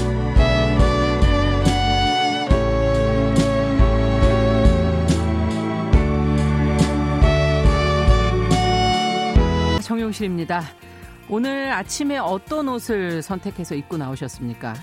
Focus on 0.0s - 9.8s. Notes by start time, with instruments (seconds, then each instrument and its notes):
Already playing: fretless electric bass B1, steel-string acoustic guitar B2 D4 F#4, cello section D3 D4, upright piano A3 B3 D4 F#4, string section A3 D5 F#5 B5
0.15 steel-string acoustic guitar A3
0.36 fretless electric bass B1, upright piano A3 B3 D4 G#4, steel-string acoustic guitar D4, violin E5, kick, ride, tambourine
0.58 steel-string acoustic guitar A3
0.79 steel-string acoustic guitar B2, upright piano A3 B3 D4 F#4, violin D5, kick, ride, tambourine
1.01 steel-string acoustic guitar D4
1.21 fretless electric bass F#1, steel-string acoustic guitar F#4, violin D5, kick, ride, tambourine
1.44 steel-string acoustic guitar D4
1.64 steel-string acoustic guitar F#4, violin F#5, snare, ride, tambourine
1.87 steel-string acoustic guitar A3, ride
2.07 steel-string acoustic guitar D4, ride, tambourine
2.30 steel-string acoustic guitar A3
2.49 fretless electric bass A1, steel-string acoustic guitar A2, cello section C#3 C#4, upright piano A3 C#4 E4 G4, violin C#5, string section E5 G5 C#6, kick, ride, tambourine
2.72 steel-string acoustic guitar C#4
2.94 steel-string acoustic guitar G4, ride, tambourine
3.16 steel-string acoustic guitar C#4
3.35 steel-string acoustic guitar G4, violin C#5, snare, ride, tambourine
3.58 steel-string acoustic guitar G3
3.78 fretless electric bass A1, upright piano A3 C#4 E4 G4, steel-string acoustic guitar C#4, violin C#5, kick, ride
4.01 steel-string acoustic guitar G3
4.22 steel-string acoustic guitar A2, upright piano A3 C#4 E4 F#4, kick, ride, tambourine
4.30 upright piano G4
4.43 steel-string acoustic guitar C#4
4.65 fretless electric bass E2, steel-string acoustic guitar G4, kick, ride, tambourine
4.86 steel-string acoustic guitar C#4
5.07 cello section E3 E4, steel-string acoustic guitar G4, snare, ride, tambourine
5.29 steel-string acoustic guitar G3, ride
5.50 steel-string acoustic guitar C#4, ride, tambourine
5.71 steel-string acoustic guitar G3
5.92 fretless electric bass D2, upright piano A2 A3 D4 F#4 A4, steel-string acoustic guitar D3, cello section D3 D4, string section D5 F#5 D6, kick, ride, tambourine
6.14 steel-string acoustic guitar D4, ride
6.35 steel-string acoustic guitar F#4, ride, tambourine
6.57 steel-string acoustic guitar D4
6.78 steel-string acoustic guitar F#4, snare, ride, tambourine
7.00 steel-string acoustic guitar A3
7.21 fretless electric bass D2, upright piano A3 D4 F#4 A4, steel-string acoustic guitar D4, violin E5, kick, ride, tambourine
7.43 steel-string acoustic guitar A3
7.64 steel-string acoustic guitar D3, cello section F#3 F#4, upright piano A3 D4 F#4 G#4, violin D5, kick, ride, tambourine
7.72 upright piano A4
7.85 steel-string acoustic guitar D4
8.07 fretless electric bass A1, steel-string acoustic guitar F#4, violin D5, kick, ride, tambourine
8.28 steel-string acoustic guitar D4
8.50 steel-string acoustic guitar F#4, violin F#5, snare, ride, tambourine
8.71 steel-string acoustic guitar A3
8.92 steel-string acoustic guitar D4, ride, tambourine
9.14 steel-string acoustic guitar A3
9.35 steel-string acoustic guitar E2, fretless electric bass E2, upright piano B2 G#3 B3 E4 G#4, cello section E3 E4, string section B4 E5 G#5 E6, violin B4, kick, ride
9.57 steel-string acoustic guitar B3, ride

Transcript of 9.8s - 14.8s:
정용실입니다. 오늘 아침에 어떤 옷을 선택해서 입고 나오셨습니까?